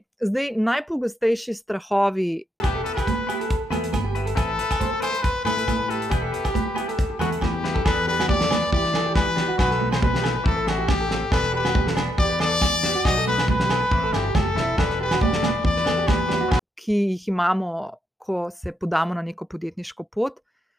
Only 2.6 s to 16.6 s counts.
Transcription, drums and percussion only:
2.63 kick medium
2.63 cross-stick medium
2.63 closed hi-hat soft
2.63 muted conga soft
2.63 low agogo medium
2.86 closed hi-hat medium
2.97 kick medium
2.97 cross-stick medium
2.97 closed hi-hat soft
2.97 low agogo medium
3.07 kick medium
3.07 closed hi-hat soft
3.07 high conga medium
3.29 closed hi-hat soft
3.29 muted conga soft
3.29 low agogo medium
3.41 closed hi-hat soft
3.50 kick medium
3.50 closed hi-hat soft
3.50 muted conga soft
3.72 cross-stick medium
3.72 closed hi-hat soft
3.72 muted conga soft
3.72 high conga medium
3.72 low agogo medium
3.84 closed hi-hat medium
3.93 kick medium
3.93 cross-stick medium
3.93 closed hi-hat medium
3.93 high conga medium
3.93 low agogo medium
4.15 closed hi-hat soft
4.27 closed hi-hat medium
4.37 kick medium
4.37 cross-stick medium
4.37 closed hi-hat soft
4.37 muted conga soft
4.37 low agogo medium
4.59 closed hi-hat medium
4.71 kick medium
4.71 cross-stick medium
4.71 closed hi-hat medium
4.71 low agogo medium
4.81 kick medium
4.81 closed hi-hat medium
4.81 high conga medium
5.02 cross-stick medium
5.02 closed hi-hat medium
5.02 muted conga soft
5.02 low agogo medium
5.15 closed hi-hat medium
5.24 kick medium
5.24 closed hi-hat soft
5.24 muted conga soft
5.46 cross-stick medium
5.46 closed hi-hat soft
5.46 muted conga soft
5.46 high conga medium
5.46 low agogo medium
5.58 closed hi-hat soft
5.68 kick medium
5.68 cross-stick medium
5.68 closed hi-hat soft
5.68 high conga medium
5.68 low agogo medium
5.90 closed hi-hat soft
6.02 closed hi-hat soft
6.11 kick medium
6.11 cross-stick medium
6.11 closed hi-hat soft
6.11 muted conga soft
6.11 low agogo medium
6.34 closed hi-hat medium
6.45 kick medium
6.45 cross-stick medium
6.45 closed hi-hat medium
6.45 low agogo medium
6.55 kick medium
6.55 closed hi-hat soft
6.55 high conga medium
6.76 closed hi-hat soft
6.76 muted conga soft
6.76 low agogo medium
6.89 closed hi-hat soft
6.99 kick medium
6.99 closed hi-hat soft
6.99 muted conga soft
7.19 cross-stick medium
7.19 closed hi-hat soft
7.19 muted conga soft
7.19 high conga medium
7.19 low conga medium
7.19 low agogo medium
7.32 closed hi-hat soft
7.41 kick medium
7.41 snare soft
7.41 high conga medium
7.41 low agogo medium
7.65 snare medium
7.76 kick medium
7.86 kick medium
7.86 snare medium
7.86 low agogo medium
8.20 snare medium
8.20 low agogo medium
8.29 kick medium
8.29 high conga medium
8.41 snare medium
8.51 snare medium
8.51 muted conga soft
8.51 high conga medium
8.51 low agogo medium
8.72 kick loud
8.72 muted conga soft
8.84 snare soft
8.94 snare medium
8.94 low agogo medium
9.15 kick loud
9.15 snare medium
9.15 high conga medium
9.15 low agogo medium
9.37 snare medium
9.59 kick loud
9.59 snare medium
9.59 muted conga soft
9.59 low agogo medium
9.71 snare soft
9.81 high conga medium
9.92 snare medium
9.92 low agogo medium
10.02 kick loud
10.02 high conga medium
10.15 snare medium
10.24 snare medium
10.24 muted conga soft
10.24 low agogo medium
10.46 kick loud
10.46 muted conga soft
10.67 snare medium
10.67 muted conga soft
10.67 low agogo medium
10.88 kick loud
10.88 snare medium
10.88 high conga medium
10.88 low agogo medium
11.11 snare medium
11.32 kick medium
11.32 snare medium
11.32 muted conga soft
11.32 low agogo medium
11.43 snare soft
11.65 snare medium
11.65 low agogo medium
11.75 kick loud
11.75 high conga medium
11.87 snare medium
11.97 snare medium
11.97 muted conga soft
11.97 low agogo medium
12.18 kick loud
12.18 muted conga soft
12.40 snare medium
12.40 low agogo medium
12.61 kick loud
12.61 snare medium
12.61 high conga medium
12.61 low agogo medium
12.83 snare medium
13.05 kick loud
13.05 snare medium
13.05 muted conga soft
13.05 low agogo medium
13.27 high conga medium
13.38 snare medium
13.38 low agogo medium
13.48 kick medium
13.48 high conga medium
13.60 snare medium
13.69 snare medium
13.69 muted conga soft
13.69 low agogo medium
13.91 kick loud
13.91 muted conga soft
14.13 snare medium
14.13 muted conga soft
14.13 low agogo medium
14.35 kick loud
14.35 snare medium
14.35 high conga medium
14.35 low agogo medium
14.57 snare medium
14.78 kick medium
14.78 snare medium
14.78 muted conga soft
14.78 low agogo medium
14.90 snare soft
15.11 snare medium
15.11 low agogo medium
15.21 kick medium
15.21 high conga loud
15.33 snare medium
15.43 snare medium
15.43 muted conga soft
15.43 high conga medium
15.43 low agogo medium
15.65 kick loud
15.65 muted conga soft
15.77 snare soft
15.86 snare medium
15.86 muted conga soft
15.86 low agogo medium
16.08 kick loud
16.08 snare medium
16.08 high conga medium
16.08 low agogo medium
16.30 snare medium
16.51 kick loud
16.51 snare medium
16.51 muted conga soft
16.51 low agogo medium

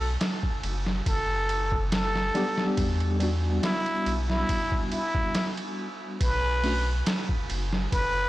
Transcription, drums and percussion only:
0.21 snare loud
0.21 ride medium
0.43 kick medium
0.63 ride medium
0.86 snare soft
1.06 kick loud
1.06 ride medium
1.49 ride medium
1.72 kick medium
1.92 snare loud
1.92 ride medium
2.16 snare medium
2.35 snare soft
2.35 ride medium
2.58 snare medium
2.77 kick loud
2.77 ride medium
3.00 ride soft
3.20 ride medium
3.63 snare loud
3.63 ride medium
3.86 ride soft
4.06 ride medium
4.30 snare soft
4.49 kick loud
4.49 ride medium
4.72 kick medium
4.92 ride medium
5.15 kick loud
5.35 snare loud
5.35 ride medium
5.57 ride soft
6.21 kick loud
6.21 ride medium
6.64 open hi-hat medium
7.06 snare loud
7.06 ride medium
7.29 kick medium
7.50 ride medium
7.73 snare soft
7.92 kick loud
7.92 ride medium

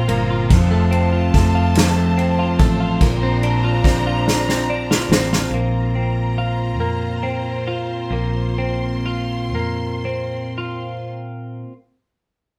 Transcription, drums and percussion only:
0.09 ride medium
0.50 kick loud
0.50 ride medium
0.92 ride soft
1.34 kick medium
1.34 snare soft
1.34 ride medium
1.75 snare loud
1.75 ride medium
2.19 ride soft
2.59 kick loud
2.59 ride medium
3.01 kick loud
3.01 ride medium
3.43 ride soft
3.84 kick medium
3.84 snare soft
3.84 ride medium
4.28 snare medium
4.49 snare medium
4.91 snare medium
5.12 snare loud
5.33 snare medium

